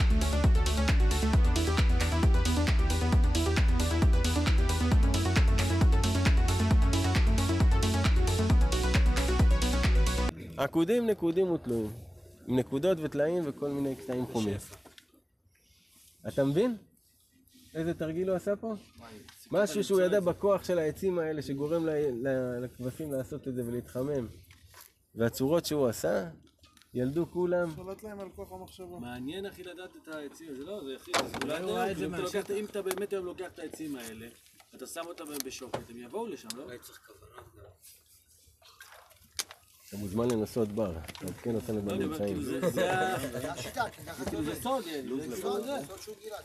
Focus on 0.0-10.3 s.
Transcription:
0.10 analog synth bass D2, synth pluck A3, closed hi-hat
0.21 analog synth bass D2, synth pluck C#4, open hi-hat, ride
0.33 analog synth bass D2, synth pluck D4, closed hi-hat
0.44 synth pluck F#4, kick, closed hi-hat
0.55 analog synth bass D2, synth pluck A4, closed hi-hat
0.66 analog synth bass D2, synth pluck A3, open hi-hat, ride
0.77 analog synth bass D2, synth pluck C#4, closed hi-hat
0.89 kick, clap, closed hi-hat
1.00 analog synth bass A1, synth pluck F#4, closed hi-hat
1.11 analog synth bass D2, synth pluck A4, open hi-hat, ride
1.22 analog synth bass D2, synth pluck A3, closed hi-hat
1.33 synth pluck B3, kick, closed hi-hat
1.45 analog synth bass E2, synth pluck D4, closed hi-hat
1.56 analog synth bass E2, synth pluck E4, open hi-hat, ride
1.67 analog synth bass E2, synth pluck G4, closed hi-hat
1.78 synth pluck B4, kick, clap, closed hi-hat
1.89 analog synth bass E2, synth pluck B3, closed hi-hat
2.00 analog synth bass E2, synth pluck D4, clap, open hi-hat, ride
2.12 analog synth bass E2, synth pluck E4, closed hi-hat
2.23 synth pluck G4, kick, closed hi-hat
2.34 analog synth bass E2, synth pluck B4, closed hi-hat
2.45 analog synth bass E2, synth pluck B3, open hi-hat, ride
2.56 analog synth bass E2, synth pluck D4, closed hi-hat
2.68 synth pluck E4, kick, clap, closed hi-hat
2.79 analog synth bass D2, synth pluck G4, closed hi-hat
2.90 analog synth bass E2, synth pluck B4, open hi-hat, ride
3.01 analog synth bass E2, synth pluck B3, closed hi-hat
3.12 synth pluck B3, kick, closed hi-hat
3.24 analog synth bass E2, synth pluck D4, closed hi-hat
3.35 analog synth bass E2, synth pluck E4, open hi-hat, ride
3.46 analog synth bass E2, synth pluck G4, closed hi-hat
3.57 synth pluck B4, kick, clap, closed hi-hat
3.68 analog synth bass E2, synth pluck B3, closed hi-hat
3.80 analog synth bass E2, synth pluck D4, open hi-hat, ride
3.91 analog synth bass E2, synth pluck E4, closed hi-hat
4.02 synth pluck G4, kick, closed hi-hat
4.13 analog synth bass E2, synth pluck B4, closed hi-hat
4.24 analog synth bass E2, synth pluck B3, open hi-hat, ride
4.36 analog synth bass E2, synth pluck D4, closed hi-hat
4.47 synth pluck E4, kick, clap, closed hi-hat
4.58 analog synth bass E2, synth pluck G4, closed hi-hat
4.69 analog synth bass E2, synth pluck B4, open hi-hat, ride
4.80 analog synth bass E2, synth pluck B3, closed hi-hat
4.92 synth pluck A3, kick, closed hi-hat
5.03 analog synth bass F#2, synth pluck C#4, closed hi-hat
5.14 analog synth bass F#2, synth pluck E4, open hi-hat, ride
5.25 analog synth bass F#2, synth pluck F#4, closed hi-hat
5.36 synth pluck A4, kick, clap, closed hi-hat
5.48 analog synth bass F#2, synth pluck A3, closed hi-hat
5.59 analog synth bass F#2, synth pluck C#4, clap, open hi-hat, ride
5.70 analog synth bass F#2, synth pluck E4, closed hi-hat
5.81 synth pluck F#4, kick, closed hi-hat
5.92 analog synth bass F#2, synth pluck A4, closed hi-hat
6.03 analog synth bass F#2, synth pluck A3, open hi-hat, ride
6.15 analog synth bass F#2, synth pluck C#4, closed hi-hat
6.26 kick, clap, closed hi-hat
6.37 analog synth bass E2, synth pluck F#4, closed hi-hat
6.48 analog synth bass F#2, synth pluck A4, open hi-hat, ride
6.59 analog synth bass F#2, synth pluck A3, closed hi-hat
6.71 synth pluck A3, kick, closed hi-hat
6.82 analog synth bass F#2, synth pluck C#4, closed hi-hat
6.93 analog synth bass F#2, synth pluck E4, open hi-hat, ride
7.04 analog synth bass F#2, synth pluck F#4, closed hi-hat
7.15 synth pluck A4, kick, clap, closed hi-hat
7.27 analog synth bass F#2, synth pluck A3, closed hi-hat
7.38 analog synth bass F#2, synth pluck C#4, open hi-hat, ride
7.49 analog synth bass F#2, synth pluck E4, closed hi-hat
7.60 synth pluck F#4, kick, closed hi-hat
7.71 analog synth bass F#2, synth pluck A4, closed hi-hat
7.83 analog synth bass F#2, synth pluck A3, open hi-hat, ride
7.94 analog synth bass F#2, synth pluck C#4, closed hi-hat
8.05 synth pluck E4, kick, clap, closed hi-hat
8.16 analog synth bass E2, synth pluck F#4, closed hi-hat
8.27 analog synth bass F#2, synth pluck A4, open hi-hat, ride
8.39 analog synth bass F#2, synth pluck A3, closed hi-hat
8.50 synth pluck B3, kick, closed hi-hat
8.61 analog synth bass B1, synth pluck C#4, closed hi-hat
8.72 analog synth bass B1, synth pluck F#4, open hi-hat, ride
8.83 analog synth bass B1, synth pluck B4, closed hi-hat
8.95 synth pluck C#5, kick, clap, closed hi-hat
9.06 analog synth bass B1, synth pluck B3, closed hi-hat
9.17 analog synth bass B1, synth pluck C#4, clap, open hi-hat, ride
9.28 analog synth bass B1, synth pluck F#4, closed hi-hat
9.39 synth pluck B4, kick, closed hi-hat
9.51 analog synth bass B1, synth pluck C#5, closed hi-hat
9.62 analog synth bass B1, synth pluck B3, open hi-hat, ride
9.73 analog synth bass B1, synth pluck C#4, closed hi-hat
9.84 synth pluck F#4, kick, clap, closed hi-hat
9.95 analog synth bass A1, synth pluck B4, closed hi-hat
10.06 analog synth bass B1, synth pluck C#5, open hi-hat, ride
10.18 analog synth bass B1, synth pluck B3, closed hi-hat

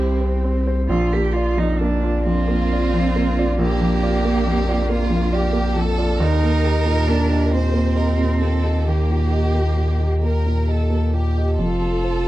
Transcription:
Already playing: grand piano C2 G3 C4 A#4 C5, sub bass C2, cello C4, string section C4 G4 C5, violin section E4
0.00 grand piano G4
0.21 grand piano C5
0.44 grand piano C4
0.67 grand piano C5
0.89 sub bass A#1, grand piano A#1, string section A#3 D4 F4, cello F4
1.13 grand piano A#3, cello G4
1.33 cello F4, grand piano F4 D5
1.57 grand piano F2, cello D#4
1.79 grand piano A#3, cello D4
2.03 grand piano F4 D5
2.25 grand piano F2, cello C4, violin section F4
2.48 grand piano A#3
2.72 grand piano F4 D5
2.94 grand piano F2
3.16 grand piano A#3
3.39 grand piano F4 D5
3.58 grand piano A#1, cello A#3, violin section G4
3.81 grand piano F2
4.02 grand piano F4 D5
4.25 grand piano A#3
4.46 grand piano F2
4.68 grand piano F4 D5
4.89 grand piano A#3, violin section F4
5.10 grand piano F2
5.32 grand piano F4 D5, violin section G4
5.53 grand piano A#3
5.76 grand piano F2, violin section A4
5.98 grand piano F4 D5
6.19 grand piano D#2, sub bass D#2, string section D#3 A#3 G4, cello D#4, violin section A#4
6.43 grand piano A#3
6.64 grand piano G4 D#5
6.85 grand piano A#2
7.07 grand piano A#3, cello D4
7.30 grand piano G4 D#5
7.51 grand piano A#2, cello C4, violin section C5
7.73 grand piano A#3
7.96 grand piano G4 D#5, violin section A#4
8.18 grand piano A#2
8.41 grand piano A#3, violin section A4
8.63 grand piano G4 D#5
8.87 grand piano D#2, cello A#3, violin section G4
9.10 grand piano A#2
9.31 grand piano G4 D#5
9.54 grand piano A#3
9.77 grand piano A#2
9.99 grand piano G4 D#5
10.23 grand piano A#3, violin section A#4
10.46 grand piano A#2
10.67 grand piano G4 D#5, violin section A4
10.90 grand piano A#3
11.13 grand piano A#2, violin section G4
11.37 grand piano G4 D#5
11.58 sub bass F1, grand piano F2, string section C4 F4 C5, cello F4, violin section A4
11.81 grand piano F3
12.04 grand piano F4 C5

